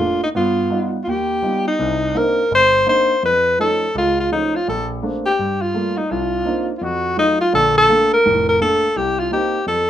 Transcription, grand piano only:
0.00 A3 A#3 D4
0.35 G2 B3
0.70 G3 B3 D#4 F4
1.07 D#2
1.42 G3 B3 D#4 F4
1.79 C2 C3
2.15 A#3 C4 D4 D#4
2.51 G1
2.86 A#3 C4 D4 D#4
3.23 F2
3.59 F3 A3 C#4 D#4
3.95 C#2
4.32 F3 A3 C#4 D#4
4.68 A#1
5.03 A3 A#3 C4 D4
5.39 G2
5.74 G3 A3 A#3 F4
6.11 C2
6.46 A#3 C4 D4 D#4
6.81 F2
7.17 F#3 A3 D#4 F4
7.53 A#1 D3
7.89 A3 A#3 D4
8.26 F1 A2
8.60 A3 A#3 D4
8.96 C2
9.31 A#3 C4 D#4
9.66 F2

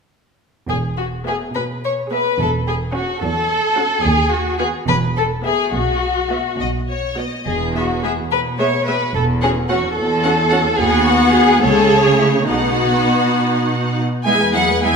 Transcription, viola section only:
1.26 B3 G#4
2.12 B3 G#4
2.95 C#4 F#4
3.76 C#4 F#4
4.59 B3 F#4
5.44 B3 G#4
6.31 B3 F#4
7.18 B3 F#4
7.75 B3 G#4
8.03 B3 G#4
8.59 B3 G#4
8.88 B3 G#4
9.43 C#4 F#4
9.70 C#4 F#4
10.25 C#4 F#4
10.51 C#4 F#4
10.78 B3 F#4
11.62 G#3 G#4
12.05 A3
12.49 B3 D#4
14.26 B3 E4
14.40 G#3 G#4
14.55 B3 E4
14.69 G#3 G#4
14.83 B3 E4

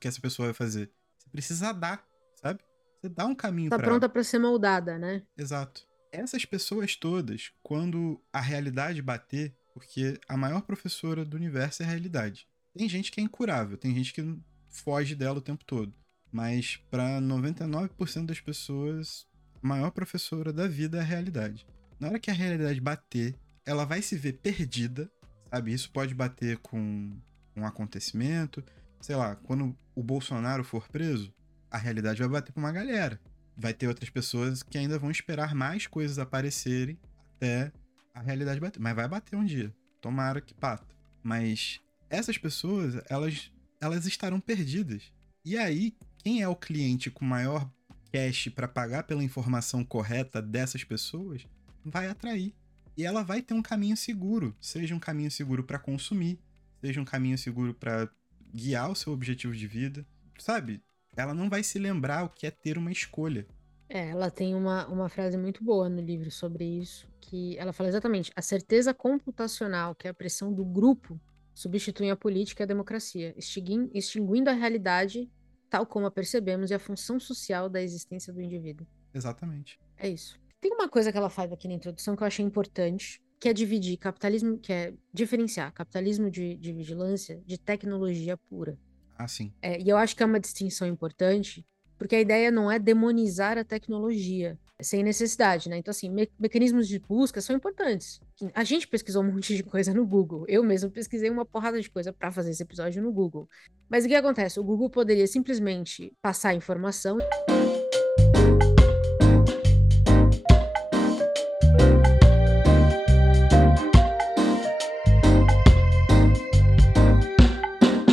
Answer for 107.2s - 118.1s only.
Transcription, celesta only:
Already playing: D5
107.51 C5
107.94 C5
108.37 G#4
108.81 C5
110.45 F5
110.52 D#5
111.20 D5
111.74 B4
111.81 C5
112.24 D5
112.68 D#5
113.53 F5
113.97 F5
114.65 D#5

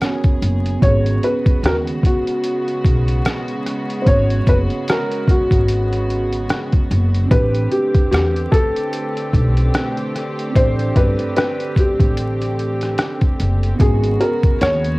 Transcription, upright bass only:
0.42 F#1
0.82 G#1
1.63 D#2
2.85 B1
4.07 G#1
4.47 F#1
5.51 G#1
6.91 F#1
7.31 A1
8.12 E2
9.34 B1
10.56 A1
10.96 G1
12.00 A1
13.40 F#1
13.80 G#1
14.62 D#2

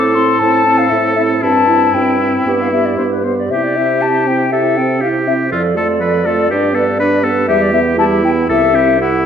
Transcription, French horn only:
Already playing: C4
0.17 C4
0.41 C4
0.67 C4
0.92 C4
1.17 C4
1.43 C4
1.68 C4
1.94 C4
2.20 C4
2.46 B3
2.72 B3
2.99 B3
3.25 B3
3.52 E4
3.77 C4
4.02 E4
4.27 C4
4.53 E4
4.78 C4
5.03 E4
5.27 C4
5.52 F3
5.76 A3
6.00 F3
6.25 A3
6.50 D4
6.74 B3
7.00 D4
7.23 B3
7.48 G3
7.73 B3
7.98 G3
8.23 B3
8.48 E4
8.74 C4
9.00 E4

